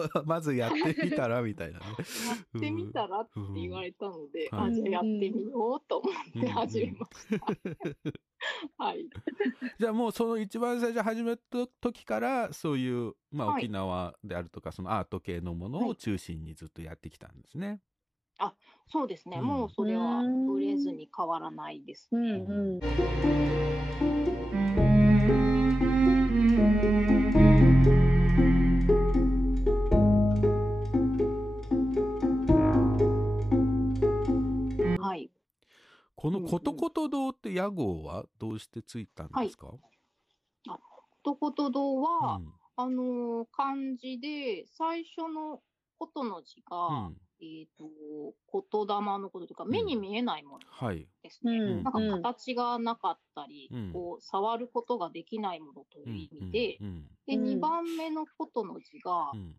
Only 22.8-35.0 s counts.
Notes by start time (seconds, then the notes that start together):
Already playing: A#1 D3 C4 A#4
22.98 F4
23.23 D4
23.49 A#4
24.01 D4
24.26 F4
24.51 G3
24.77 F1 G#3
25.28 C4 G#4
25.80 C4
26.06 F4
26.32 A#3
26.58 G#3
26.83 G#4
27.09 C4
27.35 F1 G#3 D#4
27.61 F3 C4
27.86 G#4
28.37 C4
28.89 G#4
29.14 C4
29.66 G#4
29.91 G#1 G#3
30.43 G#4
30.93 C4
31.19 G#4
31.71 C4
31.96 G#4
32.22 C4
32.49 G#1 D#4
32.74 C4
33.00 G#4
33.51 C4
34.02 G#4
34.28 C4
34.79 F3 G#4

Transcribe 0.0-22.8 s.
まずやってみたらみたいなね。やってみたらって言われたので、うんあ、じゃあやってみようと思って始めました。はい。じゃあもうその一番最初始めた時から、そういう、まあはい沖縄であるとか、そのアート系のものを中心にずっとやってきたんですね。そうですね。うんもうそれはブレずに変わらないですうね。んうん。